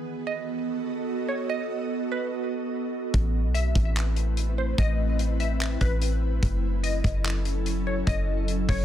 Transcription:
Already playing: B3 F#4 A4 D#5
0.27 D#5
1.29 C#5
1.50 D#5
2.12 B4
3.14 A1 A3 C4 E4 B4, kick, closed hi-hat
3.45 B1
3.54 E5, closed hi-hat
3.75 A1, kick, closed hi-hat
3.96 clap, closed hi-hat
4.16 closed hi-hat
4.37 closed hi-hat
4.58 C5
4.78 A1 D#5, kick, closed hi-hat
5.19 closed hi-hat
5.40 E5, closed hi-hat
5.61 clap, closed hi-hat
5.81 A1 B4, kick, closed hi-hat
6.02 closed hi-hat
6.43 F#1 F#3 C#4 A4, kick, closed hi-hat
6.84 D#5, closed hi-hat
7.04 F#1, kick, closed hi-hat
7.25 clap, closed hi-hat
7.45 closed hi-hat
7.66 closed hi-hat
7.87 C#5
8.07 F#1 D#5, kick, closed hi-hat
8.48 closed hi-hat
8.69 F#1 C#5, kick, open hi-hat

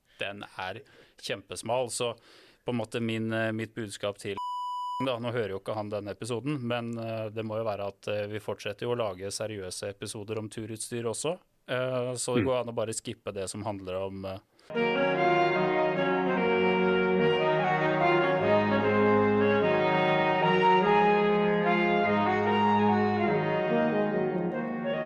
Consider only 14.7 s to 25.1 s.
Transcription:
14.74 D#3 F#3 A#3 A#4
14.95 C#4 C#5
15.15 F4 F5
15.55 F#3 D#4 D#5
15.95 F#3 C#4 C#5
16.26 C4 C5
16.37 F#3 A#3 A#4
17.18 D#3 F#3 A#3 A#4
17.39 D#4 D#5
17.58 F#3 F#4 G#5
17.64 F#5
17.80 D#4 D#5
18.00 F4 F5
18.20 C#4 C#5
18.41 G#2 G#3 D#4 D#5
18.71 C#4 C#5
18.81 G#3 C4 C5
19.41 C#4 C#5
19.62 D#3 F#3 D#4 D#5
20.42 F#3 A#4 A#5
20.82 F3 G#3 G#4 A#5
20.87 G#5
21.64 G#3 F4 F5
22.06 G#2 G#3 D#4 D#5
22.26 F#4 F#5
22.46 A#4 A#5
22.78 G#4 G#5
22.89 F#4 F#5
23.18 F4 F5
23.28 D#3 F#3 D#4 D#5
23.70 A#3
23.92 G#3
24.12 F#3
24.33 F3
24.52 D#3 A#3 F#4 C5
24.84 C#5
24.94 A#3 F#4 D#5

